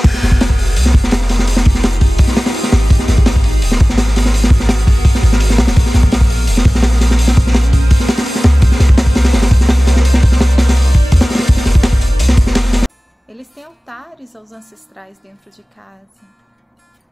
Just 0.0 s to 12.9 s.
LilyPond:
<<
  \new Staff \with { instrumentName = "Ambient pad" } { \time 4/4 \key f \minor \tempo 4 = 168 <ees' f' g' aes'>1~ | <ees' f' g' aes'>1 | <ces' ges' bes'>1~ | <ces' ges' bes'>1 |
<des' aes' c''>1~ | <des' aes' c''>1 | <ees' bes' d''>1~ | <ees' bes' d''>1 |
<f' g' aes' ees''>1 | }
  \new Staff \with { instrumentName = "808-style bass" } { \clef bass \time 4/4 \key f \minor f,,16 r16 f,,4. c,8 f,,4.~ | f,,8 f,,4. r4. aes,,8 | aes,,16 r16 aes,,4. ees,,8 aes,,4.~ | aes,,8 aes,,4. r8 aes,,4 ces,16 ees,,16 |
bes,,16 r16 bes,,4. f,,8 bes,,4.~ | bes,,8 bes,,4. r4. des,8 | c,16 r16 c,4. g,,8 c,4.~ | c,8 c,2 g,,16 r16 ees,16 r8. |
f,,16 r16 f,,4. c,8 f,,4. | }
  \new DrumStaff \with { instrumentName = "Drums" } \drummode { \time 4/4 <cymc hho bd>16 sn16 <hho sn>16 bd16 <hho sn>16 bd16 hho8 hho16 sn16 <hho bd>16 sn16 <hho sn>16 sn16 <hho sn>16 sn16 | hho16 sn16 <hho bd>16 sn16 <hho sn>16 hh16 <hho bd>8 <hho bd>16 sn16 <hho sn>16 <hho sn>16 hho16 sn16 <hho sn>8 | <hho bd>16 sn16 <hho sn>16 bd16 <hho sn>16 bd16 hho8 hho16 sn16 <hho bd>16 sn16 <hho sn>16 sn16 <hho sn>16 sn16 | hho16 sn16 <hho bd>16 sn16 <hho sn>16 hh16 <hho bd>8 <hho bd>16 sn16 hho16 sn16 hho16 sn16 <hho sn>16 <hho sn>16 |
<hho bd>16 sn16 <hho sn>16 bd16 <hho sn>16 bd16 hho8 hho16 sn16 <hho bd>16 sn16 <hho sn>16 sn16 <hho sn>16 sn16 | hho16 sn16 <hho bd>16 sn16 <hho sn>16 hh16 <hho bd>8 <hho bd>16 sn16 <hho sn>16 <hho sn>16 hho16 sn16 <hho sn>8 | <hho bd>16 sn16 <hho sn>16 bd16 <hho sn>16 bd16 <hho sn>16 <hho sn>16 <hho sn>16 <hho sn>16 <hho bd>16 sn16 <hho sn>16 sn16 <hho sn>16 sn16 | hho16 sn16 <hho bd>16 sn16 <hho sn>16 hh16 <hho sn>16 <hho sn>16 hho8 <hho bd>8 <hho bd>16 <hho sn>16 <hho sn>32 <hho sn>32 <hho sn>16 |
<hh hho bd>16 sn16 <hh hho sn>16 bd16 <hh hho sn>16 <hh bd>16 <hh hho>8 <hh hho>16 sn16 <hh hho bd>16 sn16 <hh hho sn>16 sn16 <hh hho sn>16 sn16 | }
>>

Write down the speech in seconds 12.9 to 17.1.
Eles têm altares aos ancestrais dentro de casa.